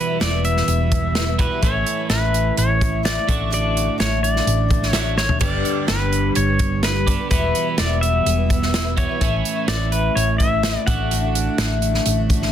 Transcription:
Already playing: E2 B2 E3 G3 B3 E4 B4
0.09 E3 G3 B3 E4
0.20 E1 E2 E3 G3 B3 E4 D5, snare, closed hi-hat
0.45 E5, closed hi-hat
0.57 snare
0.68 E1, closed hi-hat
0.79 E3 G3 B3 E4
0.92 E3 G3 B3 E4, kick, closed hi-hat
1.15 E2 B2 E3 G3 B3 E4, snare, closed hi-hat
1.28 E3 G3 B3 E4
1.39 E2 B2 E3 G3 B3 E4 B4, kick, closed hi-hat
1.43 E4
1.51 E3 G3 B3 E4
1.62 A1 A2 E3 A3 C#4 E4 C#5, kick, closed hi-hat
1.75 A3 C#4 E4
1.87 closed hi-hat
1.98 A3 C#4 E4
2.09 A1 A2 E3 A3 C#4 E4 B4, snare, closed hi-hat
2.34 closed hi-hat
2.57 A1 C#5, closed hi-hat
2.68 A3 C#4 E4
2.80 E3 A3 C#4 E4, kick, closed hi-hat
3.03 A2 E3 A3 C#4 E4 D5, snare, closed hi-hat
3.27 A1 A2 D3 A3 D4 F#4, kick, closed hi-hat
3.38 A3 D4 F#4
3.50 A2 D3 A3 D4 F#4 D5, closed hi-hat
3.77 closed hi-hat
3.86 A3 D4 F#4
3.98 A1 A2 D3 A3 D4 F#4 C#5, snare, closed hi-hat
4.23 D5, closed hi-hat
4.36 snare
4.47 A1, closed hi-hat
4.57 A3 D4 F#4
4.69 D3 A3 D4 F#4, kick, closed hi-hat
4.83 snare
4.89 A2 C#5
4.93 D3 A3 D4 F#4, snare, closed hi-hat
5.04 A3 D4 F#4
5.17 D3 A3 C#5, snare
5.28 A3 D4 F#4, floor tom
5.39 G1 G2 D3 G3 B3 D4 G4 D5, kick, closed hi-hat, crash
5.65 closed hi-hat
5.75 G3 B3 D4 G4
5.87 G1 G2 D3 G3 B3 D4 G4 B4, snare, closed hi-hat
6.12 closed hi-hat
6.35 G1 C#5, closed hi-hat
6.46 G3 B3 D4 G4
6.58 G3 B3 D4 G4, kick, closed hi-hat
6.83 G2 D3 G3 B3 D4 G4 B4, snare, closed hi-hat
7.07 G2 D3 G3 B3 D4 G4, kick, closed hi-hat
7.19 G3 B3 D4 G4
7.30 E1 E2 B2 E3 G3 B3 E4 B4, kick, closed hi-hat
7.55 closed hi-hat
7.67 E3 G3 B3 E4
7.77 E1 E2 B2 E3 G3 B3 E4 D5, snare, closed hi-hat
8.01 E5, closed hi-hat
8.26 E1, closed hi-hat
8.37 E3 G3 B3 E4
8.49 E3 G3 B3 E4, kick, closed hi-hat
8.62 snare
8.74 E2 B2 E3 G3 B3 E4, snare, closed hi-hat
8.85 E3 G3 B3 E4
8.97 E2 B2 E3 G3 B3 E4 C#5, kick, closed hi-hat
9.09 E3 G3 B3 E4
9.21 A1 A2 E3 A3 C#4 E4, kick, closed hi-hat
9.33 C#4 E4
9.45 closed hi-hat
9.57 A3 C#4 E4
9.68 A1 A2 E3 A3 C#4 E4 D5, snare, closed hi-hat
9.92 B4, closed hi-hat
10.15 A1 C#5, closed hi-hat
10.27 A3 C#4 E4
10.38 E3 A3 C#4 E4 E5, kick, closed hi-hat
10.63 A2 E3 A3 C#4 E4, snare, closed hi-hat
10.75 A3 C#4 E4
10.86 A1 A2 D3 A3 D4 F#4 F#5, kick, closed hi-hat
10.99 A3 D4 F#4
11.11 A2 D3 A3 D4 F#4, closed hi-hat
11.23 A3 D4 F#4
11.35 closed hi-hat
11.47 A3 D4 F#4
11.58 A1 A2 D3 A3 D4 F#4, snare, closed hi-hat
11.82 closed hi-hat
11.94 snare
12.06 A1, closed hi-hat
12.18 A3 D4 F#4
12.29 D3 A3 D4 F#4, kick, closed hi-hat
12.42 snare

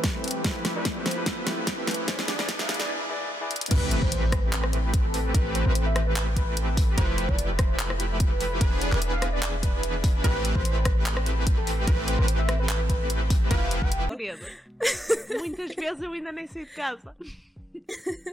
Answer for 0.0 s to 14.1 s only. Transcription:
Already playing: E3 A3 C4 G4 A4 B4 G5, riser
0.04 kick, snare, closed hi-hat
0.13 A3 E4 G4 B4 C5
0.24 closed hi-hat
0.28 closed hi-hat
0.31 closed hi-hat
0.43 F3 A3 C4 E4 G4 A4 B4 C5, kick, snare, closed hi-hat
0.65 snare, closed hi-hat
0.75 F3 A3 C4 E4 G4 A4 B4 D5
0.85 kick, snare, closed hi-hat
0.95 F3 C4 E4 G4 A4 C5
1.06 C5, snare, closed hi-hat
1.11 closed hi-hat
1.16 F3 C4 E4 G4 A4 B4
1.26 kick, snare, closed hi-hat
1.46 F3 C4 E4 G4 A4 B4, snare, closed hi-hat
1.67 kick, snare, closed hi-hat
1.77 F3 C4 E4 G4 A4 B4
1.87 snare, closed hi-hat
1.91 closed hi-hat
1.94 closed hi-hat
2.07 E3 G#3 D4 E4 G#4 B4 C5 D5, kick, snare, closed hi-hat
2.19 snare
2.28 D5, snare, closed hi-hat
2.38 E3 B3 D4 E4 G#4 B4 D5, snare
2.49 kick, snare, closed hi-hat
2.58 E3 E4 G#4 B4 E5 F5, snare
2.69 snare, closed hi-hat
2.74 closed hi-hat
2.79 E3 E4 G#4 B4 D5, snare
3.09 E3 E4 G#4 B4 D5
3.40 E3 E4 G#4 B4 D5
3.51 closed hi-hat
3.56 closed hi-hat
3.61 closed hi-hat
3.66 closed hi-hat
3.71 A1 E3 A3 C4 G4 A4 B4 G5 B5, kick, closed hi-hat, crash, impact
3.91 closed hi-hat
4.02 A1 A3 C4 G4 B4 C5 B5, kick
4.12 closed hi-hat
4.32 B4, kick, cross-stick, closed hi-hat
4.53 clap, closed hi-hat
4.64 cross-stick
4.73 closed hi-hat
4.94 kick, closed hi-hat
5.04 A4
5.14 open hi-hat
5.34 A1 E3 A3 C4 G4 B4, kick, closed hi-hat
5.55 C5, closed hi-hat
5.65 A1 E3 A3 C4 G4 B4
5.75 closed hi-hat
5.86 E5
5.96 cross-stick, closed hi-hat
6.07 B4
6.16 clap, closed hi-hat
6.36 B4, kick, closed hi-hat
6.57 closed hi-hat
6.77 kick, open hi-hat
6.98 F1 F3 A3 E4 G4 B4 C5 E5, kick, closed hi-hat
7.18 closed hi-hat
7.29 F1 F3 A3 E4 G4 B4 D5, kick
7.39 closed hi-hat
7.59 C5, kick, cross-stick, closed hi-hat
7.79 clap, closed hi-hat
7.90 cross-stick
8.00 closed hi-hat
8.20 kick, closed hi-hat
8.31 B4
8.41 open hi-hat
8.60 E1 E3 B3 G#4 B4 C5 D5, kick, closed hi-hat
8.81 D5, closed hi-hat
8.92 E1 E3 B3 D4 G#4 B4, clap
9.02 closed hi-hat
9.12 F5
9.22 cross-stick, closed hi-hat
9.33 D5
9.43 clap, closed hi-hat
9.63 B4, kick, closed hi-hat
9.83 closed hi-hat
10.04 kick, open hi-hat
10.24 A1 E3 A3 C4 G4 A4 B4 G5, kick, closed hi-hat
10.45 closed hi-hat
10.55 A1 E3 C4 G4 B4 C5, kick
10.65 closed hi-hat
10.85 B4, kick, cross-stick, closed hi-hat
11.06 clap, closed hi-hat
11.17 cross-stick
11.26 closed hi-hat
11.47 kick, closed hi-hat
11.57 A4
11.67 open hi-hat
11.87 A1 E3 B4, kick, closed hi-hat
12.08 C5, closed hi-hat
12.19 A1 E3 A3 C4 G4 B4
12.28 closed hi-hat
12.39 E5
12.49 cross-stick, closed hi-hat
12.59 B4
12.69 clap, closed hi-hat
12.89 B4, kick, closed hi-hat
13.10 closed hi-hat
13.30 kick, open hi-hat
13.51 F1 F3 A3 E4 G4 B4 F5 B5, kick, closed hi-hat
13.71 closed hi-hat
13.82 F1 F3 A3 E4 G4 B4 G5, kick
13.92 closed hi-hat

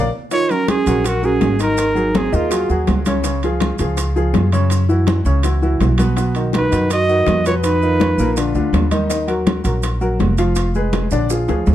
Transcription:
0.31 D#3 D#4 F4 C#5 D#5, high bongo, high conga, high timbale, maracas
0.49 F#3 C#4 F#4 A#4, high conga, high timbale, maracas
0.68 C#4 G#4, high bongo, high conga, high timbale, low timbale, maracas
0.86 A#1 F#3 F#4 A#4, high conga, high timbale, maracas
1.04 F#4 A#4, high bongo, high conga, high timbale, maracas
1.22 F#3 C#4 F#4 G#4 A#4, high conga, maracas
1.41 G#1, high bongo, low bongo, high conga, high timbale, low timbale, maracas
1.59 D#3 D#4 A#4 D#5, high timbale, maracas
1.78 high bongo, high conga, high timbale, maracas
1.95 F#3 F#4 G#4, high bongo, high conga, maracas
2.15 C4 G#4, high bongo, high conga, high timbale, low timbale, maracas
2.32 D#2 D#3 D#4 F4 G#4 D#5, high bongo, high conga, maracas
2.51 F#3 F#4 G#4, high bongo, high conga, high timbale, maracas
2.69 D#2 F#3 F#4 G#4, high bongo, high conga, maracas
2.87 C#2, high bongo, low bongo, high conga, high timbale, low timbale, maracas
3.06 C#3 C#4 C#5, high conga, high timbale, maracas
3.24 C#3 C#4 C#5, high bongo, high conga, high timbale, maracas
3.43 F3 F4 G#4, high conga, high timbale, maracas
3.60 high bongo, high conga, high timbale, low timbale, maracas
3.79 C#2 F3 F4 G#4, high timbale, maracas
3.97 high bongo, high conga, high timbale, maracas
4.16 F3 F4 G#4, high conga, maracas
4.33 F#2, high bongo, low bongo, high conga, high timbale, low timbale, maracas
4.52 C#3 C#4 C#5, high timbale, maracas
4.70 high bongo, high conga, high timbale, maracas
4.89 E3 E4 F#4, high bongo, high conga, maracas
5.07 high bongo, high conga, high timbale, low timbale, maracas
5.25 C#2 C#3 C#4 C#5, high bongo, high conga, maracas
5.43 E3 E4 F#4, high bongo, high conga, high timbale, maracas
5.62 E3 E4 F#4, high bongo, high conga, maracas
5.80 B1, high bongo, low bongo, high conga, high timbale, low timbale, maracas
5.98 B2 B3 B4, high conga, high timbale, maracas
6.17 B2 B3 B4, high bongo, high conga, high timbale, maracas
6.35 D#3 D#4 F#4, high conga, high timbale, maracas
6.53 D#4, high bongo, high conga, high timbale, low timbale, maracas
6.57 B4
6.71 F#2 D#3 D#4 F#4, high conga, high timbale, maracas
6.90 F#4 D#5, high bongo, high conga, high timbale, maracas
7.09 D#3 D#4 F#4, high conga, maracas
7.27 F2, high bongo, low bongo, high conga, high timbale, low timbale, maracas
7.46 B2 B3 F4 B4 C#5, high timbale, maracas
7.63 D#4 B4, high bongo, high conga, high timbale, maracas
7.82 D#3 D#4 F4, high bongo, high conga, maracas
8.00 high bongo, high conga, high timbale, low timbale, maracas
8.18 A#1 A#2 A#3 A#4, high bongo, high conga, maracas
8.37 D3 D4 F4, high bongo, high conga, high timbale, maracas
8.55 D2 D3 D4 F4, high bongo, high conga, maracas
8.73 D#2, high bongo, low bongo, high conga, high timbale, low timbale, maracas
8.91 D#3 D#4 D#5, high conga, high timbale, maracas
9.09 D#3 D#4 D#5, high bongo, high timbale, maracas
9.27 F#3 F#4 A#4, high conga, high timbale, maracas
9.47 high bongo, high conga, high timbale, low timbale, maracas
9.64 A#1 F#3 F#4 A#4, high conga, high timbale, maracas
9.83 high bongo, high conga, high timbale, maracas
10.01 F#3 F#4 A#4, high conga, maracas
10.19 F1, high bongo, low bongo, high conga, high timbale, low timbale, maracas
10.38 F3 F4 F5, high timbale, maracas
10.56 high bongo, high conga, high timbale, maracas
10.74 G#3 G#4 B4, high bongo, high conga, maracas
10.93 high bongo, high conga, high timbale, low timbale, maracas
11.11 A#1 D3 D4 D5, high bongo, high conga, high timbale, maracas
11.30 F3 F4 G#4, high bongo, high conga, maracas
11.48 D2 F3 F4 G#4, high bongo, high conga, high timbale, maracas
11.66 D#2, high conga, low timbale, maracas

